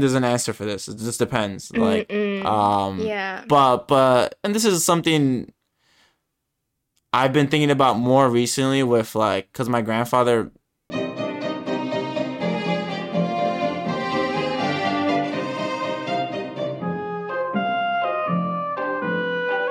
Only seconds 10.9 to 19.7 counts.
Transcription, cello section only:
X:1
M:6/8
L:1/8
Q:3/8=82
K:Cm
V:1 name="Cello section" clef=bass
C, C, C, C, C, C, | F,, F,, F,, F,, F,, F,, | E,, E,, E,, G,, G,, G,, | C, C, C, C, C, C, |
[K:Fm] F,,3 C,,3 | F,,3 F,,3 |]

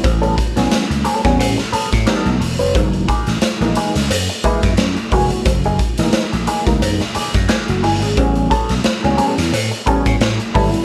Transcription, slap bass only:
X:1
M:4/4
L:1/16
Q:"Swing 16ths" 1/4=88
K:F#mix
V:1 name="Slap bass" clef=bass
=A,,,2 z B,,, z C,, z E,, =A,, z2 A,, z B,,, E,,, ^E,,, | F,,,2 z =A,,, z ^A,,, z C,, F,, z2 F,, F,, z ^E,,, z | F,,,2 z =A,,, z ^A,,, z C,, F,, z2 F,, z F,,, =G,,, ^G,,, | =A,,,2 z B,,, z C,, z E,, =A,, z2 A,, A,, z G,,, z |]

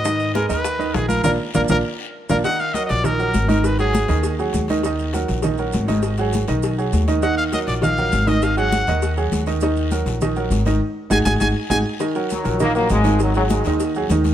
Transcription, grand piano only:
X:1
M:4/4
L:1/8
Q:1/4=201
K:Bbphr
V:1 name="Grand piano"
[E,Ee]2 [A,Ac] [E,Ee]2 [E,Ee]2 [F,FB] | [B,=DF] z [B,DF] [B,DF] z3 [B,DF] | [K:Ebm] [E,Ee]2 [G,GB]2 [E,Ee] [G,GB]2 [E,Ee]- | [E,Ee] [G,GA]2 [E,Ee]2 [G,GA]2 [E,Ee] |
[E,Ee]2 [G,GB]2 [E,Ee] [G,GB]2 [E,Ee]- | [E,Ee] [G,GA]2 [E,Ee]2 [G,GA]2 [E,Ee] | [E,Ee]2 [G,GB]2 [E,Ee] [G,GB]2 [E,Ee]- | [E,Ee] [G,GA]2 [E,Ee]2 [G,GA]2 [E,Ee] |
[E,Ee]2 [G,GB]2 [E,Ee] [G,GB]2 [E,Ee] | z2 [EGA] [EGA] [EGA] z [EGA] z | [E,Ee] [G,GB]2 [G,GB] [E,Ee] [G,GB]2 [E,Ee]- | [E,Ee] [G,GA]2 [E,Ee]2 [G,GA] [E,Ee]2 |]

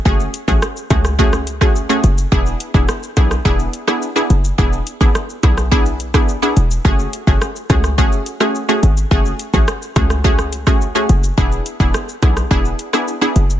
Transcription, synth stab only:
X:1
M:4/4
L:1/16
Q:1/4=106
K:F#m
V:1 name="Synth stab"
[A,CFG] z2 [A,CFG] z2 [A,CFG] z [A,CFG] z2 [A,CFG] z [A,CFG] z2 | [B,DEG]3 [B,DEG] z2 [B,DEG] z [B,DEG]3 [B,DEG] z [B,DEG] z2 | [B,DEG] z2 [B,DEG] z2 [B,DEG] z [B,DEG] z2 [B,DEG] z [B,DEG] z2 | [A,CFG]3 [A,CFG] z2 [A,CFG] z [A,CFG]3 [A,CFG] z [A,CFG] z2 |
[A,CFG] z2 [A,CFG] z2 [A,CFG] z [A,CFG] z2 [A,CFG] z [A,CFG] z2 | [B,DEG]3 [B,DEG] z2 [B,DEG] z [B,DEG]3 [B,DEG] z [B,DEG] z2 |]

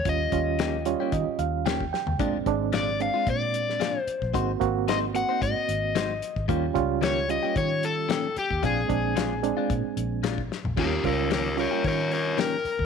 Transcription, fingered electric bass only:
X:1
M:4/4
L:1/16
Q:"Swing 16ths" 1/4=112
K:Ebmix
V:1 name="Fingered electric bass" clef=bass
E,,2 E,,6 E, z E,,4- E,, E,, | B,,,2 A,,,6 B,,6 z B,,, | A,,,2 A,,,6 A,, z A,,,4- A,,, A,,, | E,,2 D,,6 E,6 z E,, |
B,,,2 B,,,6 B,, z B,,,4- B,,, B,,, | E,,2 D,,6 E,6 z E,, |]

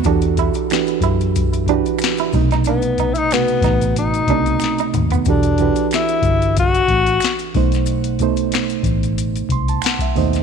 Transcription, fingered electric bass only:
X:1
M:4/4
L:1/16
Q:"Swing 16ths" 1/4=92
K:Em
V:1 name="Fingered electric bass" clef=bass
E,,3 z3 F,,4- F,, z3 B,,,2- | B,,,3 z3 A,,,4 C,,2 z2 ^D,,2 | E,,,3 z3 G,,,4 A,,,2 z2 B,,,2- | B,,,3 z3 A,,,4 C,,2 z2 ^D,,2 |]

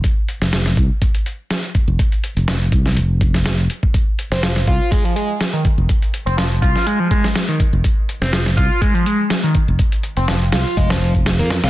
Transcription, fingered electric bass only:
X:1
M:4/4
L:1/16
Q:"Swing 16ths" 1/4=123
K:Fm
V:1 name="Fingered electric bass" clef=bass
z3 F,,,3 C,, z8 F,,, | z3 F,,,3 C,,2 F,,,6 z2 | z3 F,,,3 C,, z8 F,,, | z3 F,,,3 C,, z8 F,,, |
z3 F,,,3 C,, z8 F,,, | z3 F,,,3 C,, z F,,,4- F,,, F,,2 C,, |]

